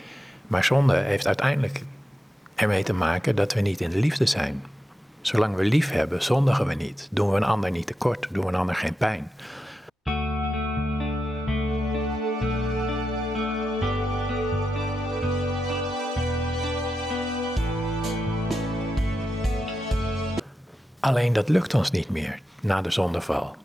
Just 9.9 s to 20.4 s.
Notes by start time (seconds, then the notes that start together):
10.07 D2 A3 F#4 A4 D5 F#5 D6
10.54 A3
10.77 D2
11.00 D4
11.47 C#2 A3
11.94 D4
12.41 B1 A3
12.89 D4
13.35 A3
13.82 G1 B3 G4 B4 G5
14.29 B3
14.52 G1
14.76 D4
15.22 F#1 B3
15.70 D4
16.16 E1 B3
16.63 D4
17.10 B3
17.57 A1 E3 A4 C#5 E5 C#6, kick, closed hi-hat
18.04 A3, closed hi-hat
18.27 A1
18.51 C#4, snare, closed hi-hat
18.97 G1 A3, kick, closed hi-hat
19.44 B3, kick, closed hi-hat
19.68 C#4
19.91 F#1 A3, kick, closed hi-hat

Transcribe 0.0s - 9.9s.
Maar zonde heeft uiteindelijk ermee te maken dat we niet in de liefde zijn. Zolang we lief hebben, zondigen we niet. Doen we een ander niet tekort, doen we een ander geen pijn.